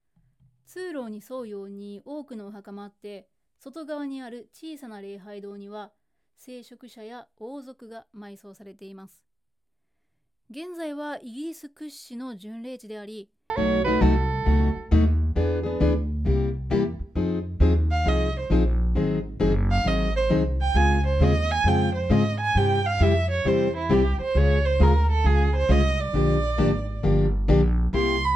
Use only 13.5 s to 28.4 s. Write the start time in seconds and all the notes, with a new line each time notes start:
13.56 B1 B2 F#3 A3 D#4 F#4 C#5
13.84 A3 D#4 F#4 B4
14.01 C2 B2 F#3 A3 D#4 F#4 A4
14.45 C#2 B2 F#3 A3 D#4 F#4
14.76 muted upright bass stroke
14.91 D#2 B2 F#3 A3 D#4 F#4
15.36 E2 E3 B3 D4 G#4
15.63 B3 D4 G#4
15.80 D2 E3 B3 D4 G#4
16.25 C2 C3 G3 A#3 E4 G4
16.70 E2 C3 G3 A#3 E4 G4
16.99 muted upright bass stroke
17.15 F2 F3 C4 D#4 G#4
17.60 D#2 F3 C4 D#4 G#4
17.91 F5
18.05 C2 F3 C4 D#4 G#4 D#5
18.38 C5
18.50 A#1 F3 C4 D#4 G#4
18.95 G#1 D#3 F#3 C4 D#4 G#4
19.40 F#1 D#3 F#3 C4 D#4 G#4
19.71 F5
19.84 G#1 D#3 F#3 C4 D#4 G#4 D#5
20.16 C5
20.29 C2 D#3 F#3 C4 D#4 G#4
20.61 G5
20.74 C#2 C#3 G#3 C4 F4 G#4 G#5
21.07 C5
21.20 D#2 C#3 G#3 C4 F4 G#4 D#5
21.51 G#5
21.64 F2 C#3 G#3 C4 F4 G#4 G5
21.95 C5
22.10 G#2 C#3 G#3 C4 F4 G#4 D#5
22.40 G#5
22.55 G2 C3 G3 C4 E4 G4 G5
22.86 F5
23.00 F2 C3 G3 C4 E4 G4 E5
23.31 C#5
23.45 E2 C3 G3 C4 E4 G4 C5
23.77 E4
23.89 C2 C3 G3 C4 E4 G4
24.19 C5, muted upright bass stroke
24.35 C#2 C#3 G#3 C#4 F4 G#4 C#5
24.65 C5
24.80 D2 C#3 G#3 C#4 F4 G#4 A#4
25.11 A4
25.24 C#2 C#3 G#3 C#4 F4 G#4
25.56 C5
25.69 C2 C#3 G#3 C#4 F4 G#4 D#5
26.01 D5
26.13 A#1 D3 F3 A#3 D4 G4
26.58 G#1 D3 F3 A#3 D4 G4
27.03 G1 D3 F3 A#3 D4 G4
27.48 A#1 D3 F3 A#3 D4 G4
27.93 C2 C3 G3 A#3 E4 G4 C6
28.25 B5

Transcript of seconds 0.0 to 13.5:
通路に沿うように多くのお墓もあって外側にある小さな礼拝堂には聖職者や王族が埋葬されています。現在はイギリス屈指の巡礼地であり、